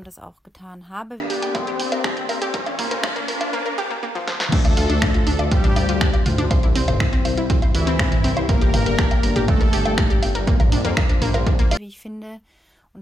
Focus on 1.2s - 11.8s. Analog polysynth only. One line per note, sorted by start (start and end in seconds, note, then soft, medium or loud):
1.20 1.45 D4 loud
1.55 2.19 C4 loud
4.52 5.42 A3 loud
5.52 6.16 G3 loud
7.75 8.39 E3 loud
8.49 9.38 A#3 loud
9.48 10.13 A3 loud
11.71 11.77 F4 loud